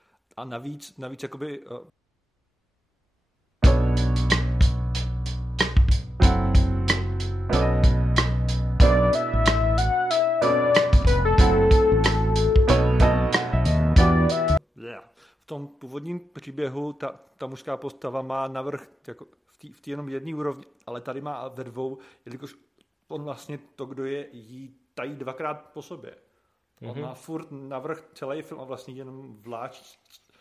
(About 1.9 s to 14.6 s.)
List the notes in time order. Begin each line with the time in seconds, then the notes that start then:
3.62 B1 B2 B3 D4 A4, kick, closed hi-hat
3.67 C#5
3.97 closed hi-hat
4.16 closed hi-hat
4.30 cross-stick, closed hi-hat
4.61 kick, closed hi-hat
4.95 closed hi-hat
5.26 closed hi-hat
5.59 cross-stick, closed hi-hat
5.77 kick
5.88 kick, closed hi-hat
6.20 F#1 F#3 C4 E4 A4, kick, closed hi-hat
6.25 F#5
6.55 kick, closed hi-hat
6.88 cross-stick, closed hi-hat
7.20 closed hi-hat
7.49 B1 B2 B3 C#4 A4, closed hi-hat
7.55 D5
7.61 D#5
7.84 kick, closed hi-hat
8.16 cross-stick, closed hi-hat
8.49 closed hi-hat
8.80 B1 B2 B3 D4 A4 C5 D5, kick, closed hi-hat
8.89 D5
9.13 E5, closed hi-hat
9.33 A1
9.46 cross-stick, closed hi-hat
9.78 F#5, closed hi-hat
10.10 E5, closed hi-hat
10.41 B2 B3 C#4 A4 D5, closed hi-hat
10.49 D4
10.75 cross-stick, closed hi-hat
10.93 A1, kick, closed hi-hat
11.05 F1 B4, kick, closed hi-hat
11.25 A4
11.38 F#1 F#3 C4 E4 A4 F#5, kick, closed hi-hat
11.71 kick, closed hi-hat
11.92 A1
12.04 cross-stick, closed hi-hat
12.36 closed hi-hat
12.56 kick
12.68 B1 B2 B3 D#4 A4 C#5, closed hi-hat
13.00 B2 B3 D#4 A4 D#5 A5, kick, closed hi-hat
13.33 F#5, cross-stick, closed hi-hat
13.53 B1 E5
13.65 D#2 D#5, closed hi-hat
13.96 E2 E3 B3 F#4 G4 D5, kick, closed hi-hat
14.29 E5, closed hi-hat
14.48 D2, closed hi-hat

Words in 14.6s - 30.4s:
eh, v tom původním příběhu ta, ta mužská postava má navrh jako v té jenom jedné úrovni, ale tady má ve dvou, jelikož on vlastně to, kdo je, jí tají dvakrát po sobě. On mm-hmm. má furt navrh celý film a vlastně jenom vláč